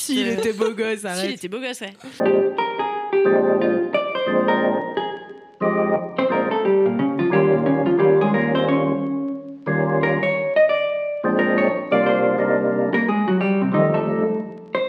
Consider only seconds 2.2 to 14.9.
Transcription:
Already playing: A#2 F3 G#3 C4 D4
2.26 G4
2.58 A#4
2.79 G#4
3.13 G4
3.24 A#2 F3 G#3 C4 D4
3.61 F4
3.94 D5
4.15 C5
4.26 A#2 F3 G#3 C4 D4
4.48 A#4
4.97 G#4
5.60 F2 F3 G#3 D#4 G4
6.18 C4 C5
6.29 A#2 F3 G#3 A#3 C4 D4 A#4
6.51 A3 A4
6.65 G3 G4
6.85 A#2 A#3
6.99 C#3 C#4
7.19 F3 F4
7.30 D#2 D#3 G3 C#4 F4 G4
7.52 A#2 A#3
7.66 C#3 C#4
7.86 F3 F4
7.98 D#2 D#3 G3 C#4 F4 G4
8.21 G#3 G#4
8.34 A#3 A#4
8.55 C4 C5
8.68 C#4 C#5
9.66 D#2 D#3 G3 C#4 F4
10.03 A#4
10.23 C#5
10.56 D#5
10.69 D5
11.23 A#2 F3 G#3 C4 D4
11.39 A#4
11.58 C#5
11.91 C3 G3 A#3 D4 F4 D5
12.06 C5
12.38 C3 G3 A#3 D4 D#4
12.94 A#3 A#4
13.08 G#3 G#4
13.28 F#3 F#4
13.41 G3 G4
13.61 C3 C4
13.72 F2 D#3 F3 G3 A3 D#4
13.94 A3 A4
14.75 C5

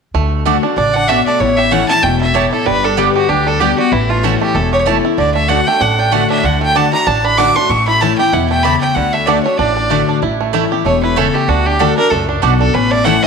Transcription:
0.14 D2 D3 A3
0.45 D3 A3 D4 F#4 D5 F#5
0.63 D4 F#4
0.77 A1 C#3 D4 D5
0.94 D4 F#5
1.08 B2 A3 D4 F#4 D5 E5 F#5
1.26 A3 D5
1.40 A1 A2 E4 C#5
1.57 G4 E5
1.71 E3 A3 C#4 E4 C#5 F#5 A5
1.89 C#4 E4 A5
2.03 E1 B2 A3 G5
2.21 E4 E5
2.34 A2 A3 E4 G4 C#5 A5
2.52 E4 A4
2.66 G1 G2 G3 B4
2.84 D4 A4
2.97 D3 G3 B3 G4 D5 G5
3.15 F#4 G4
3.29 D2 D3 D4 G4
3.47 G3 A4
3.60 D3 G3 B3 G4 D5 G5
3.78 G3 B3 F#4 G4
3.92 A1 A2 E3 E4
4.10 A3 F4
4.23 E3 A3 C#4 E4 F#4 C#5 A5
4.41 A3 G4
4.55 E1 E2 E4 A4
4.73 G4 C#5
4.86 E3 A3 C#4 E4 C#5 A5
5.04 C#4 E4
5.18 D2 D3 D5
5.34 A3 E5
5.48 D3 A3 D4 F#4 D5 F#5
5.67 A3 D4 F#4 G5
5.80 A1 A2 D4 F#5
5.99 D4 G5
6.12 D3 A3 D4 F#4 D5 F#5
6.30 D4 E5
6.43 D2 D3 F#5
6.61 A3 G5
6.75 D3 A3 D4 F#4 D5 F#5 A5
6.93 A3 D4 F#4 A#5
7.07 A1 A2 D4 A5
7.24 D4 B5
7.38 D3 A3 D4 F#4 D5 F#5 D6
7.56 D4 F#4 C6
7.69 A1 A2 A3 C#6
7.88 E4 B5
8.01 E3 A3 C#4 E4 C#5 A5
8.18 C#4 E4 G4 G5
8.33 E2 B2 E4 F#5
8.50 A3 G5
8.63 C#3 A3 E4 G4 C#5 A5 B5
8.81 A3 G5
8.95 D2 D3 F#5
9.13 A3 E5
9.26 D3 A3 D4 F#4 D5 F#5
9.43 A3 D4 F#4 C#5
9.58 A1 A2 D4 D5
9.77 D4
9.90 D3 A3 D4 F#4 D5 F#5
10.09 D4
10.22 A1 A2 E4
10.41 A3
10.53 E3 A3 C#4 E4 C#5 A5
10.71 C#4 E4 G4
10.85 E1 B2 A3 C#5
11.03 E4 B4
11.16 C#3 A3 C#4 E4 A4 C#5 A5
11.34 A3 G4
11.48 D2 D3 D4 F#4
11.66 D4 G4
11.79 D3 A3 D4 F#4 A4 D5 F#5
11.97 D4 F#4 A#4
12.11 C#2 F#2 A3 A4
12.29 D4
12.42 B1 B2 A3 D4 F#4 D5 F#5
12.60 D4 A4
12.74 A1 A2 C#4 B4
12.91 A3 D5
13.05 E3 A3 C#4 E4 C#5 F#5 A5
13.23 E4 D#5

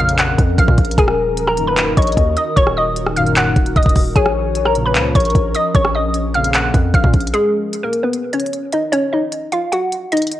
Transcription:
Already playing: A#1 F3 C#4 A#4
0.00 F2 A#2 C#3 F5 F6
0.09 closed hi-hat
0.18 F#5 F#6, clap, closed hi-hat
0.38 F2, kick, closed hi-hat
0.58 A#1 F5 F6, kick, closed hi-hat
0.68 A#2, kick
0.78 A#1, kick, closed hi-hat, open hi-hat
0.85 closed hi-hat
0.91 closed hi-hat
0.98 D#1 D#3 D#4 F#4 G#4 A#4 G#5, kick, closed hi-hat
1.08 cross-stick
1.37 closed hi-hat
1.47 A#4 A#5, cross-stick
1.57 F#2 A#2 D#3, closed hi-hat
1.67 B4 B5
1.77 clap, closed hi-hat
1.97 A#1 C#5 D#5 C#6, kick, closed hi-hat
2.02 closed hi-hat
2.07 closed hi-hat
2.12 closed hi-hat
2.17 D#2, kick, closed hi-hat
2.37 D#5 D#6, closed hi-hat
2.56 D#1 C#5 C#6, kick, closed hi-hat
2.67 cross-stick
2.77 D#5 D#6
2.96 closed hi-hat
3.06 cross-stick
3.16 F#2 A#2 D#3 F5 F6, closed hi-hat
3.26 closed hi-hat
3.36 F#5 F#6, clap, closed hi-hat
3.56 D#1, kick, closed hi-hat
3.66 closed hi-hat
3.76 D#1 D#5 D#6, kick, closed hi-hat
3.83 D#1, kick, closed hi-hat
3.89 closed hi-hat
3.96 D#1, kick, open hi-hat
4.16 A#1 F3 C#4 G#4 C#5 G#5, kick, closed hi-hat
4.26 cross-stick
4.55 closed hi-hat
4.65 A#4 A#5, cross-stick
4.75 A#2 C#3 F3, closed hi-hat
4.86 B4 B5
4.95 C#2, clap, closed hi-hat
5.15 A#1 A#4 C#5 C#6, kick, closed hi-hat
5.20 closed hi-hat
5.25 closed hi-hat
5.30 closed hi-hat
5.35 A#1, kick, closed hi-hat
5.55 D#5 D#6, closed hi-hat
5.75 A#1 C#5 C#6, kick, closed hi-hat
5.85 cross-stick
5.95 D#5 D#6
6.14 closed hi-hat
6.34 F2 A#2 C#3 F5 F6, closed hi-hat
6.44 closed hi-hat
6.54 F#5 F#6, clap, closed hi-hat
6.74 F2, kick, closed hi-hat
6.94 A#1 F5 F6, kick, closed hi-hat
7.04 A#2, kick
7.14 A#1, kick, closed hi-hat, open hi-hat
7.20 closed hi-hat
7.27 closed hi-hat
7.34 G#3 G#4, closed hi-hat
7.73 closed hi-hat
7.83 A#3 A#4
7.93 closed hi-hat
8.03 B3 B4
8.13 closed hi-hat
8.33 C#4 C#5, closed hi-hat
8.40 closed hi-hat
8.46 closed hi-hat
8.53 closed hi-hat
8.72 D#4 D#5, closed hi-hat
8.92 C#4 C#5, closed hi-hat
9.13 D#4 D#5
9.32 closed hi-hat
9.52 F4 F5, closed hi-hat
9.72 F#4 F#5, closed hi-hat
9.92 closed hi-hat
10.12 D#4 D#5, closed hi-hat
10.17 closed hi-hat
10.22 closed hi-hat
10.27 closed hi-hat
10.31 closed hi-hat

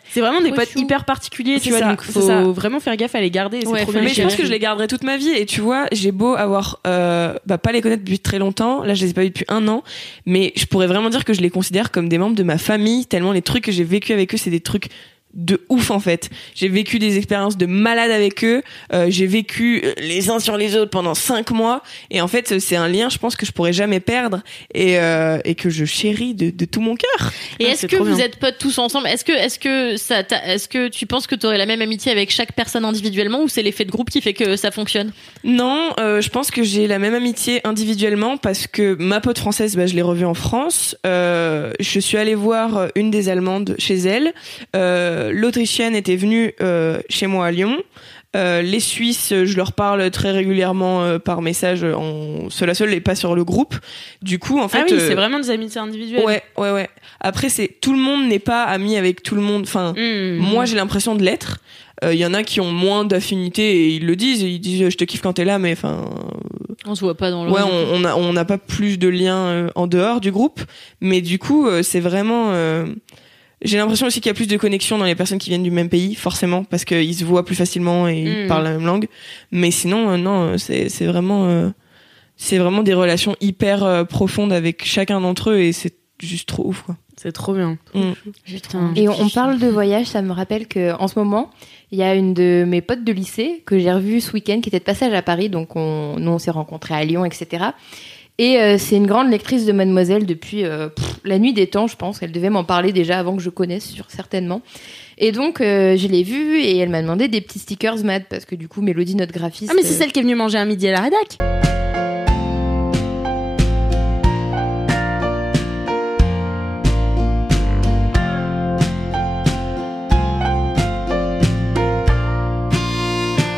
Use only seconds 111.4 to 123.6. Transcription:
Already playing: F1 F3 A3 F4 C#5 F5
111.61 F3 A3 F4 C#5 F5, snare, ride
111.94 F3 A3 F4 C#5 F5
112.27 C2 F2 C3 F3 A3 C4 F4 A5, kick, ride
112.92 G1 F3 A3 C4 F4, snare, ride
113.25 G5
113.58 A1 F3 A3 C4 F4, snare, ride
113.90 F3 A3 C4 F4, ride
114.23 A#1 A#2 F3 A#3 D4 F4 A#5, kick, ride
114.53 F#5
114.57 G5
114.88 F3 A#3 D4 F4 A#4 D5 F5, snare, ride
115.20 A#3 D4 F4 D5
115.53 F3 A#3 D4 F4, snare, ride
115.86 A#3 D4 F4 A#4
116.19 F2 A#2 F3 A#3 D4 F4, kick, ride
116.84 A1 F3 A#3 D4 F4, snare, ride
117.17 A#3 D4 F4
117.49 G1 F3 A#3 D4 F4, snare, ride
117.83 A#3 D4 F4, ride
118.14 F1 F2 C3 F3 A3 C4 F4 D5 F5, kick, ride
118.40 C5
118.78 F3 A3 C4 F4, snare, ride
119.11 F3 A3 C4 F4 G5
119.44 F3 A3 C4 F4, snare, ride
119.77 F3 A3 C4 F4
120.10 C2 F2 C3 F3 A3 C4 F4 G#5, kick, ride
120.41 F#5
120.45 G5
120.75 G1 F3 A3 C4 F4 F5, snare, ride
121.07 F3 A3 C4 F4 D5
121.40 A1 F3 C4 F4, snare, ride
121.76 F4 A#4, ride
122.06 A#1 A#2 F3 A#3 D4 F4 A4, kick, ride
122.10 D5 F5
122.29 A#4
122.70 F3 A#3 D4 F4, snare, ride
123.35 F3 A#3 D4 F4, snare, ride

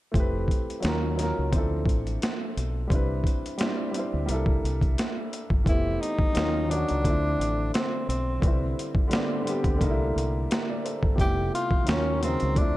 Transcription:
0.12 F1 A3 C4 E4, kick, closed hi-hat
0.17 G4 B4
0.48 kick, closed hi-hat
0.70 closed hi-hat
0.80 D#2 F#3 C#4 D#4, closed hi-hat
0.85 F4 A#4, snare
1.15 F#3 C#4 D#4, closed hi-hat
1.20 F4 A#4, snare
1.39 C#2
1.50 D2 F3 C4, kick, closed hi-hat
1.54 D4 E4 A4
1.86 A1, kick, closed hi-hat
2.07 closed hi-hat
2.22 snare, closed hi-hat
2.57 B1, closed hi-hat
2.88 C2 G3 C4 D4, kick, closed hi-hat
2.94 E4 B4
3.24 kick, closed hi-hat
3.46 closed hi-hat
3.58 G3 C4 D4, snare, closed hi-hat
3.63 E4 D5
3.91 G3 C4 D4, closed hi-hat
3.97 E4 C5
4.14 D2
4.26 C2 G3 A#3, closed hi-hat
4.30 D4 E4 A4
4.46 kick
4.64 C2, closed hi-hat
4.81 kick, closed hi-hat
4.98 snare, closed hi-hat
5.33 closed hi-hat
5.50 G1, kick
5.64 F1 E3 A3 B3, kick, closed hi-hat
5.69 C4 E4 G4
6.01 D#4, closed hi-hat
6.19 kick
6.33 D#2 D#3 F#3 A#3, closed hi-hat
6.37 C#4 F4, snare
6.67 D#3 F#3 A#3 D4, closed hi-hat
6.73 F#4 C#5
6.88 C#2, closed hi-hat
7.02 D2 D3 F3 A3, kick, closed hi-hat
7.08 C4 E4
7.40 A1, closed hi-hat
7.74 C4, snare, closed hi-hat
8.09 B1 C4, closed hi-hat
8.39 C2 D3 G3, kick
8.43 C4 E4 B4, closed hi-hat
8.79 closed hi-hat
8.95 kick
9.08 D3 G3 B3, closed hi-hat
9.13 C4 D4, snare
9.42 D3 G3
9.46 B3 C4, closed hi-hat
9.50 G4
9.64 D2, kick, closed hi-hat
9.77 D3 G3 A3
9.81 C2 A#3 D#4, kick, closed hi-hat
9.91 E4
10.16 C2, closed hi-hat
10.50 G4 A#4, snare, closed hi-hat
10.70 A#4 D5
10.85 A4 C5, closed hi-hat
11.03 G1 A4, kick
11.16 F1 C3 G3 A3, kick, closed hi-hat
11.20 B3 E4 G4
11.55 F4, closed hi-hat
11.71 kick
11.84 D#3 F#3, closed hi-hat
11.88 D#2 A#3 C#4 F4, snare
12.19 D#3 F#3
12.23 C#3 A#3 C4 D#4, closed hi-hat
12.40 C#2, closed hi-hat
12.53 D3 F3, kick, closed hi-hat
12.57 A3 C4 D4 E4

